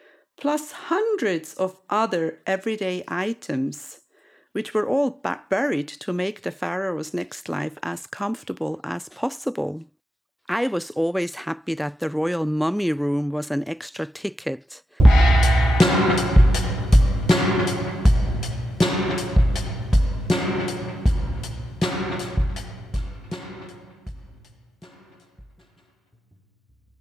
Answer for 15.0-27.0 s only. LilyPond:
\new DrumStaff \with { instrumentName = "Drums" } \drummode { \time 4/4 \tempo 4 = 80 <cymc bd>8 hh8 <hh sn>8 hh16 bd16 hh8 <hh bd>8 <hh sn>8 hh8 | <hh bd>8 hh8 <hh sn>8 hh16 bd16 hh8 <hh bd>8 <hh sn>8 hh8 | <hh bd>8 hh8 <hh sn>8 <hh sn>16 bd16 hh8 <hh bd sn>8 <hh sn>8 hh8 | <hh bd>8 hh8 <hh sn>8 <hh sn>16 bd16 sn16 sn8 tommh16 toml8 tomfh16 tomfh16 | }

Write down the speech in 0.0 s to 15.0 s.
plus hundreds of other everyday items, which were all buried to make the pharaoh's next life as comfortable as possible. I was always happy that the Royal Mummy Room was an extra ticket